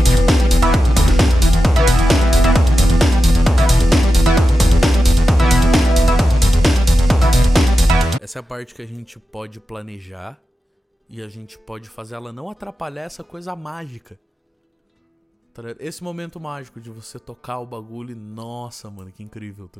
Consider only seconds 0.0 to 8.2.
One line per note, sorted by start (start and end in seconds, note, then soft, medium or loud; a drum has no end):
0.00 8.18 E3 medium
0.00 8.18 B3 medium
0.06 0.16 E1 medium
0.06 0.15 B2 loud
0.06 open hi-hat loud
0.06 ride medium
0.17 0.28 E1 medium
0.17 0.21 E2 medium
0.17 closed hi-hat medium
0.28 0.38 E2 medium
0.28 kick loud
0.28 snare loud
0.28 closed hi-hat medium
0.28 ride medium
0.40 0.46 G3 loud
0.40 closed hi-hat medium
0.51 0.62 E1 loud
0.51 0.57 E2 medium
0.51 open hi-hat loud
0.51 ride medium
0.62 0.74 E1 medium
0.62 0.69 E2 medium
0.62 0.74 E3 loud
0.62 0.74 B3 loud
0.62 0.74 E4 loud
0.62 closed hi-hat medium
0.74 0.87 E2 medium
0.74 kick loud
0.74 closed hi-hat medium
0.74 ride medium
0.85 0.91 E3 loud
0.85 closed hi-hat medium
0.96 1.07 E1 medium
0.96 1.09 D2 loud
0.96 kick medium
0.96 open hi-hat loud
0.96 ride medium
1.08 1.19 E1 medium
1.08 1.12 E2 medium
1.08 snare soft
1.08 closed hi-hat medium
1.19 1.29 G2 medium
1.19 kick loud
1.19 snare loud
1.19 closed hi-hat medium
1.19 ride medium
1.31 1.40 E2 medium
1.31 closed hi-hat medium
1.42 1.53 E1 loud
1.42 1.48 E3 loud
1.42 open hi-hat loud
1.42 ride medium
1.53 1.64 E1 medium
1.53 1.60 E2 medium
1.53 closed hi-hat medium
1.65 1.78 E2 medium
1.65 kick loud
1.65 closed hi-hat medium
1.65 ride medium
1.76 1.82 E3 loud
1.76 2.41 E3 loud
1.76 2.41 B3 loud
1.76 2.41 E4 loud
1.76 closed hi-hat medium
1.87 1.98 E1 loud
1.87 1.97 B2 medium
1.87 open hi-hat loud
1.87 ride medium
1.99 2.10 E1 medium
1.99 2.02 E2 medium
1.99 closed hi-hat medium
2.10 2.20 E2 medium
2.10 kick loud
2.10 snare loud
2.10 closed hi-hat medium
2.10 ride medium
2.21 2.28 G3 loud
2.21 closed hi-hat medium
2.33 2.44 E1 medium
2.33 2.39 E2 medium
2.33 open hi-hat loud
2.33 ride medium
2.44 2.55 E1 medium
2.44 2.50 E2 medium
2.44 2.51 E3 medium
2.44 2.51 B3 medium
2.44 2.51 E4 medium
2.44 closed hi-hat medium
2.56 2.68 E2 medium
2.56 kick loud
2.56 closed hi-hat medium
2.56 ride medium
2.67 2.73 E3 loud
2.67 closed hi-hat medium
2.78 2.89 E1 medium
2.78 2.85 F#2 loud
2.78 open hi-hat loud
2.78 ride medium
2.90 3.01 E1 medium
2.90 2.96 E2 loud
2.90 closed hi-hat medium
3.01 3.10 E2 medium
3.01 kick loud
3.01 snare loud
3.01 closed hi-hat medium
3.01 ride medium
3.12 3.19 G3 loud
3.12 closed hi-hat medium
3.24 3.34 E1 loud
3.24 3.30 E2 medium
3.24 open hi-hat loud
3.24 ride medium
3.35 3.46 E1 medium
3.35 3.41 E2 medium
3.35 closed hi-hat medium
3.46 3.59 E2 medium
3.46 kick loud
3.46 closed hi-hat medium
3.46 ride medium
3.58 3.64 E3 loud
3.58 3.65 E3 loud
3.58 3.65 B3 medium
3.58 3.65 E4 loud
3.58 open hi-hat medium
3.69 3.80 E1 medium
3.69 3.79 B2 loud
3.69 open hi-hat loud
3.69 ride medium
3.80 3.92 E1 medium
3.80 3.84 E2 medium
3.80 closed hi-hat medium
3.92 4.01 E2 medium
3.92 kick loud
3.92 snare loud
3.92 closed hi-hat medium
3.92 ride medium
4.03 4.10 G3 loud
4.03 closed hi-hat medium
4.15 4.25 E1 loud
4.15 4.21 E2 medium
4.15 open hi-hat loud
4.15 ride medium
4.26 4.37 E1 medium
4.26 4.32 E2 medium
4.26 4.38 E3 loud
4.26 4.38 B3 medium
4.26 4.38 E4 loud
4.26 closed hi-hat medium
4.37 4.50 E2 medium
4.37 kick loud
4.37 closed hi-hat medium
4.37 ride medium
4.49 4.55 E3 loud
4.49 closed hi-hat medium
4.60 4.71 E1 medium
4.60 4.66 F#2 loud
4.60 kick medium
4.60 open hi-hat loud
4.60 ride medium
4.71 4.83 E1 medium
4.71 4.78 E2 loud
4.71 closed hi-hat medium
4.83 4.92 E2 medium
4.83 kick loud
4.83 snare loud
4.83 closed hi-hat medium
4.83 ride medium
4.94 5.00 G3 loud
4.94 closed hi-hat medium
5.06 5.16 E1 loud
5.06 5.12 E2 medium
5.06 open hi-hat loud
5.06 ride medium
5.17 5.28 E1 medium
5.17 5.23 E2 medium
5.17 closed hi-hat medium
5.28 5.41 E2 medium
5.28 kick loud
5.28 closed hi-hat medium
5.28 ride medium
5.40 6.05 E3 loud
5.40 5.46 E3 loud
5.40 6.05 B3 medium
5.40 6.05 E4 loud
5.40 closed hi-hat medium
5.51 5.62 E1 medium
5.51 5.60 B2 loud
5.51 open hi-hat loud
5.51 ride medium
5.62 5.73 E1 medium
5.62 5.66 E2 medium
5.62 closed hi-hat medium
5.74 5.83 E2 medium
5.74 kick loud
5.74 snare loud
5.74 closed hi-hat medium
5.74 ride medium
5.85 5.91 G3 loud
5.85 closed hi-hat medium
5.96 6.07 E1 loud
5.96 6.03 E2 medium
5.96 open hi-hat loud
5.96 ride medium
6.08 6.19 E1 medium
6.08 6.14 E2 medium
6.08 6.15 E3 medium
6.08 6.15 B3 medium
6.08 6.15 E4 medium
6.08 closed hi-hat medium
6.19 6.32 E2 medium
6.19 kick loud
6.19 closed hi-hat medium
6.19 ride medium
6.30 6.37 E3 loud
6.30 closed hi-hat medium
6.42 6.53 E1 medium
6.42 6.48 F#2 loud
6.42 open hi-hat loud
6.42 ride medium
6.53 6.64 E1 medium
6.53 6.60 E2 loud
6.53 closed hi-hat medium
6.65 6.74 E2 medium
6.65 kick loud
6.65 snare loud
6.65 closed hi-hat medium
6.65 ride medium
6.76 6.82 G3 loud
6.76 closed hi-hat medium
6.87 6.98 E1 loud
6.87 6.94 E2 medium
6.87 open hi-hat loud
6.87 ride medium
6.99 7.10 E1 medium
6.99 7.05 E2 medium
6.99 closed hi-hat medium
7.10 7.23 E2 medium
7.10 kick loud
7.10 closed hi-hat medium
7.10 ride medium
7.21 7.28 E3 loud
7.21 7.29 E3 loud
7.21 7.29 B3 medium
7.21 7.29 E4 loud
7.21 open hi-hat medium
7.33 7.44 E1 medium
7.33 7.42 B2 loud
7.33 open hi-hat loud
7.33 ride medium
7.44 7.55 E1 medium
7.44 7.48 E2 medium
7.44 closed hi-hat medium
7.56 7.65 E2 medium
7.56 kick loud
7.56 snare loud
7.56 closed hi-hat medium
7.56 ride medium
7.67 7.73 G3 loud
7.67 closed hi-hat medium
7.78 7.89 E1 loud
7.78 7.85 E2 medium
7.78 open hi-hat loud
7.78 ride medium
7.90 8.01 E1 medium
7.90 7.96 E2 medium
7.90 8.01 E3 loud
7.90 8.01 B3 medium
7.90 8.01 E4 loud
7.90 closed hi-hat medium
8.01 8.14 E2 medium
8.01 closed hi-hat medium
8.01 ride medium
8.12 8.18 E3 loud
8.12 closed hi-hat medium